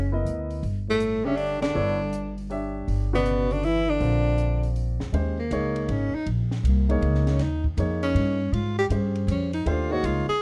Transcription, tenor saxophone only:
Already playing: C#4
0.90 A3
1.25 C#4
1.37 D4
1.62 D4
3.15 B3
3.52 D4
3.64 E4
3.90 D4
5.39 A#3
5.90 C#4
6.15 D#4
6.68 A#3
7.28 C#4
7.42 D#4
8.03 C#4
8.53 F4
8.79 G4
9.30 C#4
9.54 D#4
9.67 F4
9.92 F#4
10.06 F4
10.29 G#4

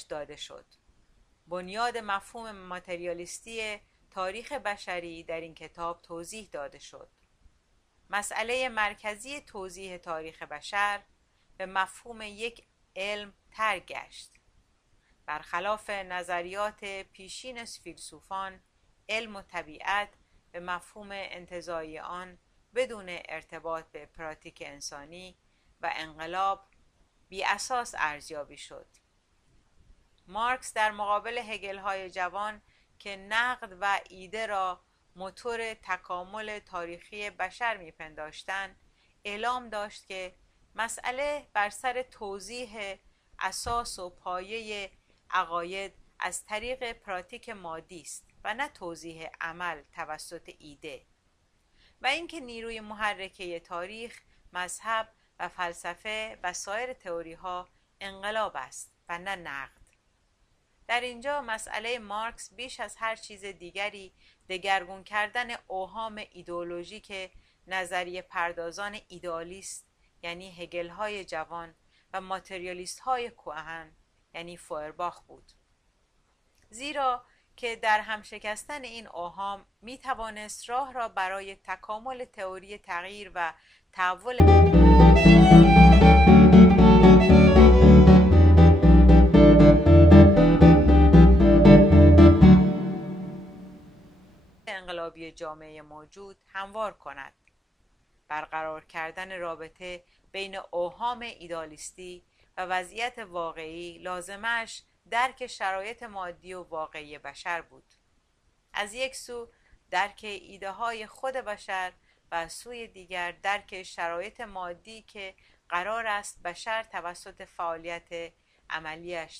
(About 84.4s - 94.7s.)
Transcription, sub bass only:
Already playing: E2
84.73 B1
85.23 A1
85.50 A1
85.76 B1
86.00 C#2
86.26 D2
86.78 A1
87.29 D2
87.54 B1
87.79 C#2
88.06 D2
88.31 E2
88.83 B1
89.35 A1
89.86 E2
90.35 E1
90.60 D2
90.85 C#2
91.12 B1
91.38 A1
91.90 E2
92.40 D2

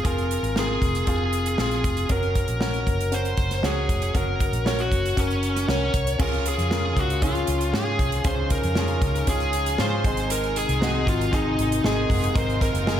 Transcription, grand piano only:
Already playing: C4 F4 G#4
0.03 C4 F4 G#4
0.56 C4 F4 A#4
1.07 C4 F4 G#4
1.58 C4 F4 G#4
2.09 C#4 F#4 A#4
2.60 C#4 F#4 A#4
3.12 C#4 F#4 A#4
3.63 C#4 F#4 C#5
4.14 C#4 F#4 A#4
4.66 C#4 F#4 C#5
5.17 C#4 F#4 A#4
5.68 C#4 F#4 A#4
6.19 C#3 C#4 F4 G#4
6.71 C#4 F4 A#4
7.23 C#4 F4 G#4
7.73 C#4 F4 G#4
8.24 C#3 C#4 F4 G#4
8.76 C#4 F4 G#4
9.27 C#4 F4 G#4
9.79 C#4 F4 G#4
10.04 G#2 C4 D#4 G#4
10.81 C4 D#4 F#4
11.31 C4 D#4 G#4
11.84 C4 D#4 G#4
12.10 G#2
12.35 C4 D#4 A#4
12.86 C4 D#4 G#4

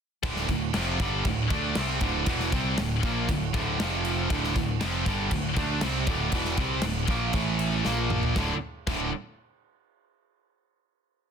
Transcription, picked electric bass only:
0.23 D1
0.48 D1
0.75 F1
1.00 G1
1.25 D1
1.50 D2
1.76 C2
2.02 D1
2.27 E1
2.52 C2
2.79 D1
3.03 A#1
3.28 D1
3.54 D1
3.80 F1
4.30 D1
4.56 D1
4.81 F1
5.06 G1
5.31 D1
5.57 D2
5.82 C2
6.07 D1
6.32 E1
6.58 C2
6.83 D1
7.08 A#1
7.34 A1
7.86 A#1
8.36 D1
8.87 D1

